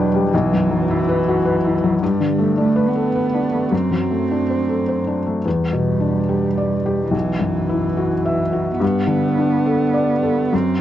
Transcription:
Already playing: felt piano E2 B2 G3 D4 B4 G5, cello F#3
0.14 felt piano G3
0.33 felt piano B1, cello E3
0.53 felt piano F#2
0.71 felt piano F#3
0.91 felt piano E4
1.09 felt piano B4
1.28 felt piano F#4
1.45 felt piano B4
1.65 felt piano E4
1.84 felt piano F#3
2.03 felt piano G2, cello G3
2.20 felt piano D3
2.38 felt piano A3
2.57 cello A3, felt piano D4
2.76 felt piano B4
2.88 cello B3
2.95 felt piano A4
3.16 felt piano B4
3.34 felt piano D4
3.52 felt piano A3
3.71 felt piano F#2
3.75 cello C4
3.91 felt piano F#3
4.11 felt piano A3
4.31 felt piano D4
4.50 felt piano C5
4.69 felt piano A4
4.89 felt piano C5
5.07 felt piano D4
5.27 felt piano A3
5.45 felt piano E2, cello G3
5.73 felt piano B2
6.00 felt piano D4
6.29 felt piano G4
6.58 felt piano D5
6.86 felt piano G4
7.11 felt piano B1, cello E3
7.39 felt piano F#2
7.69 felt piano E4
7.97 felt piano F#4
8.25 felt piano E5
8.53 felt piano F#4
8.80 felt piano G2, cello B3
9.07 felt piano D3
9.38 felt piano D4
9.66 felt piano A4
9.94 felt piano D5
10.23 felt piano A4
10.53 felt piano F#2, cello C4

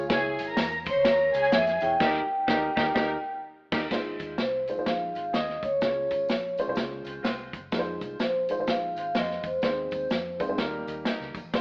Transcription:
0.09 fingered electric bass C#2, upright piano E4 G#4 C#5, violin section G#4 G#5, kick, snare, closed hi-hat, tambourine
0.39 fingered electric bass G#1, closed hi-hat, tambourine
0.49 violin section A#4 A#5
0.57 fingered electric bass E2, snare, closed hi-hat, tambourine
0.86 violin section C5 C6, kick, closed hi-hat, tambourine
0.90 vibraphone C#5
0.96 fingered electric bass C#2
1.05 fingered electric bass D#2, violin section A#4 A#5, kick, snare, closed hi-hat, tambourine
1.34 fingered electric bass C#2, violin section G#4 G#5, closed hi-hat, tambourine
1.44 closed hi-hat
1.52 fingered electric bass F2, vibraphone E5, snare, closed hi-hat, tambourine
1.67 snare, closed hi-hat
1.80 fingered electric bass E2, upright piano E4 G#4 C#5, vibraphone G5, closed hi-hat, tambourine
2.00 fingered electric bass D#2, horn section G3 A#3 D#4 A#4, upright piano D#4 A#4, kick, snare, crash
2.06 upright piano G4
2.47 fingered electric bass D#2, horn section G3 A#3 D#4 A#4, upright piano D#4 A#4, kick, snare
2.54 upright piano G4
2.76 fingered electric bass D#2, horn section G3 A#3 D#4 A#4, upright piano D#4 A#4, kick, snare
2.83 upright piano G4
2.95 fingered electric bass D#2, horn section G3 A#3 D#4 A#4, upright piano D#4 G4 A#4, kick, snare
3.72 fingered electric bass D#2, horn section G3 A#3 D#4 A#4, upright piano D#4 G4 A#4, kick, snare, crash
3.91 fingered electric bass G#1, upright piano G#3 D#4 F4 C5, kick, snare, closed hi-hat, tambourine
4.19 fingered electric bass D#2, kick, closed hi-hat, tambourine
4.38 fingered electric bass C2, vibraphone C5, snare, closed hi-hat, tambourine
4.67 upright piano G#3 D#4 F4 C5, closed hi-hat, tambourine
4.77 fingered electric bass G#1, upright piano G#3 D#4 F4 C5
4.86 fingered electric bass A#1, vibraphone F5, kick, snare, closed hi-hat, tambourine
5.15 fingered electric bass G#1, horn section G#3 C4 F4 C5, closed hi-hat, tambourine
5.34 fingered electric bass D#2, horn section C4 D#4 G#4 D#5, vibraphone D#5, snare, closed hi-hat, tambourine
5.49 snare
5.63 fingered electric bass D2, vibraphone C#5, kick, closed hi-hat, tambourine
5.81 fingered electric bass C#2, upright piano G#3 C#4 F4 C#5, kick, snare, closed hi-hat, tambourine
6.11 fingered electric bass G#1, kick, closed hi-hat, tambourine
6.28 fingered electric bass A#1, snare, closed hi-hat, tambourine
6.58 upright piano G#3 C#4 F4 C5, closed hi-hat, tambourine
6.67 fingered electric bass C2, upright piano G#3 C#4 E4 C5
6.74 fingered electric bass C#2, upright piano F4, kick, snare, closed hi-hat, tambourine
7.05 fingered electric bass C#2, horn section G#3 C4 F4 C5, closed hi-hat, tambourine
7.23 fingered electric bass C2, horn section G#3 C4 F4 C5, snare, closed hi-hat, tambourine
7.53 fingered electric bass F#1, kick, closed hi-hat, tambourine
7.72 fingered electric bass F2, upright piano G#3 D#4 F4 A#4, kick, snare, closed hi-hat, tambourine
7.79 upright piano C5
8.01 fingered electric bass C2, kick, closed hi-hat, tambourine
8.20 fingered electric bass A#1, vibraphone C5, snare, closed hi-hat, tambourine
8.49 upright piano G#3 D#4 F4 C5, closed hi-hat, tambourine
8.58 fingered electric bass G#1, upright piano G#3 D#4 F4 C5
8.67 fingered electric bass A#1, vibraphone F5, kick, snare, closed hi-hat, tambourine
8.96 fingered electric bass G#1, horn section G#3 C4 F4 C5, vibraphone F5, closed hi-hat, tambourine
9.15 fingered electric bass F2, horn section G#3 C4 F4 C5, vibraphone D#5, snare, closed hi-hat, tambourine
9.30 snare
9.43 fingered electric bass E2, vibraphone C5, kick, closed hi-hat, tambourine
9.62 fingered electric bass D#2, upright piano G#3 C4 D#4 C5, kick, snare, closed hi-hat, tambourine
9.91 fingered electric bass D#2, kick, closed hi-hat, tambourine
10.10 fingered electric bass F2, snare, closed hi-hat, tambourine
10.39 upright piano G#3 C4 D#4 C5, kick, closed hi-hat, tambourine
10.48 fingered electric bass G2, upright piano G#3 C4 D#4 C5
10.57 fingered electric bass D#2, upright piano G3 A#3 D#4 A#4, kick, snare, closed hi-hat, tambourine
10.87 fingered electric bass D#2, horn section G3 A#3 D#4 A#4, closed hi-hat, tambourine
11.05 horn section G3 A#3 D#4 A#4, snare, closed hi-hat, tambourine
11.20 fingered electric bass C#2, snare
11.35 fingered electric bass A#1, kick, closed hi-hat, tambourine
11.44 fingered electric bass A1
11.53 fingered electric bass G#1, upright piano G#3 D#4 F4 C5, violin section C5 C6, kick, snare, closed hi-hat, tambourine

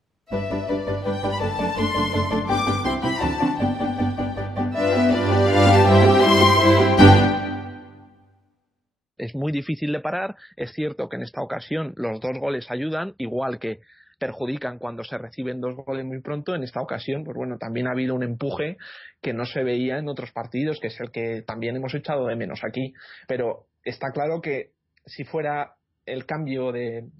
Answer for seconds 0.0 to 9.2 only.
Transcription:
0.31 double bass section G1, cello section G2, viola section G3 D4, violin section B4 D5 E5
0.50 double bass section G1, cello section G2, viola section G3 D4, violin section B4 D5
0.68 double bass section G1, cello section G2, viola section G3 D4, violin section B4 D5
0.86 double bass section G1, cello section G2, viola section G3 D4, violin section B4 D5
1.05 double bass section G1, cello section G2, viola section G3 D4, violin section B4 D5 G5
1.22 double bass section G1, cello section G2, viola section G3 D4, violin section B4 D5
1.33 violin section B5
1.40 double bass section F#1, cello section F#2, viola section A3 D4, violin section A4 D5 A5
1.58 double bass section F#1, cello section F#2, viola section A3 D4, violin section A4 D5
1.76 double bass section F#1, cello section F#2, viola section A3 D4, violin section A4 D5 C6
1.95 double bass section F#1, cello section F#2, viola section A3 D4, violin section A4 D5
2.12 double bass section F#1, cello section F#2, viola section A3 D4, violin section A4 D5
2.31 double bass section F#1, cello section F#2, viola section A3 D4, violin section A4 D5
2.49 double bass section G1, cello section G2, viola section B3 D4, violin section G4 G5 D6
2.66 double bass section G1, cello section G2, viola section B3 D4, violin section G4 G5
2.84 double bass section C2, cello section C3, viola section C4 E4, violin section G4 G5 C6
3.02 double bass section C2, cello section C3, viola section C4 E4, violin section G4 G5 B5
3.21 double bass section D2, cello section D3, viola section C4 D4, violin section F#4 D5 A5
3.40 double bass section D2, cello section D3, viola section C4 D4, violin section F#4 D5
3.60 double bass section G1, cello section G2, viola section B3 D4, violin section G4 D5 G5
3.80 double bass section G1, cello section G2, viola section B3 D4, violin section G4 D5
3.98 double bass section G1, cello section G2, viola section B3 D4, violin section G4 D5
4.18 double bass section G1, cello section G2, viola section B3 D4, violin section G4 D5
4.37 double bass section G1, cello section G2, viola section B3 D4, violin section G4 D5
4.56 double bass section G1, cello section G2, viola section B3 D4, violin section G4 D5
4.75 double bass section G2, viola section D4 F4, violin section B4 D5 E5
4.94 viola section B3 D4, violin section G4 B4
5.13 double bass section G2, viola section D4 F4, cello section G4, violin section B4 D5
5.31 viola section B3 D4, violin section G4 B4
5.49 double bass section G2, viola section D4 F4, violin section B4 D5 F5
5.68 viola section B3 D4, violin section G4 B4
5.76 violin section A5
5.85 double bass section G2, viola section G3 E4, violin section C5 E5 G5
6.04 viola section C4 G4, violin section G4 G5
6.21 double bass section G2, viola section G3 E4, violin section C5 E5 C6
6.40 viola section C4 G4, violin section G4 G5
6.59 double bass section G2, viola section G3 E4, cello section E4, violin section C5 E5
6.79 viola section C4 G4, violin section G4 G5
6.98 double bass section G1, cello section G2, viola section B3 D4, violin section G4 G5

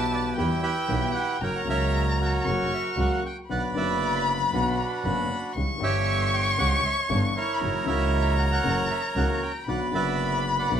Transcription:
Already playing: grand piano B1 B2 E3 G3 B3 G4, double bass B1, bandoneon G4 B4 E5, violin A5
0.13 bandoneon D5
0.36 grand piano E2 E3 G3 B3 G4, double bass E2, bandoneon E4 G4 B4, violin G5
0.63 bandoneon G4 B4 E5
0.88 grand piano B1 B2 E3 G3 B3 G4, double bass B1
1.15 bandoneon F#5
1.41 double bass F#1, grand piano F#2 C#3 F#3 A#3 F#4, bandoneon A#4 C#5 G5, violin A#5
1.56 bandoneon F#5
1.66 double bass C#2, grand piano C#2 C#3 F#3 A#3 F#4, bandoneon A#4 C#5 E5
2.08 bandoneon D5
2.21 bandoneon F#4 A#4 C#5
2.44 double bass F#1, grand piano F#2 C#3 F#3 A#3 F#4, violin C#6
2.74 bandoneon E5
2.97 grand piano C#2 C#3 F#3 A#3 F#4, double bass C#2, bandoneon F#5
3.26 bandoneon G5
3.48 grand piano B1 B2 D3 F#3 B3 F#4, double bass B1, bandoneon B4 D5 F#5, violin B5
3.74 grand piano F#1 F#2 D3 F#3 B3, double bass F#1, bandoneon B4 E5
3.78 grand piano F#4
4.28 bandoneon D5
4.53 double bass B1, grand piano B1 B2 D3 F#3 B3 F#4, bandoneon D4 F#4 B4
5.03 grand piano F#1 F#2 D3 F#3 B3 F#4, double bass F#1, violin B5
5.56 grand piano C#2 C#3 E3 G3 C#4 G4, double bass C#2, violin C#6
5.78 grand piano G1 G2 E3 G3 C#4 G4, double bass G1
5.83 bandoneon G4 C#5 E5
6.33 bandoneon G5
6.58 grand piano C#2 C#3 E3 G3 C#4 G4, double bass C#2, bandoneon C#5 F#5
6.86 bandoneon E5
7.09 grand piano G1 G2 E3 G3 C#4 G4, double bass G1, bandoneon C#5
7.36 bandoneon E4 A#4 C#5
7.54 violin B5
7.60 double bass F#1, grand piano F#2 E3 F#3 A#3 C#4 F#4, violin A#5
7.84 grand piano C#2 C#3 E3 A#3 C#4 F#4, double bass C#2, bandoneon A#4 C#5 E5
8.39 bandoneon F#5
8.52 bandoneon A#4 C#5 F#5
8.64 double bass F#1, grand piano F#2 E3 F#3 A#3 C#4 F#4
8.91 bandoneon E5
9.16 double bass C#2, grand piano C#2 C#3 E3 A#3 C#4 F#4, bandoneon F#5
9.43 bandoneon G5
9.67 double bass B1, grand piano B1 B2 D3 F#3 B3 F#4, bandoneon B4 D5 F#5, violin B5
9.91 double bass F#1, grand piano F#1 F#2 D3 F#3 B3, bandoneon B4 E5
9.96 grand piano F#4
10.47 bandoneon D5
10.59 bandoneon B4 D5 F#5
10.70 grand piano B1 B2 D3 F#3 B3 F#4, double bass B1

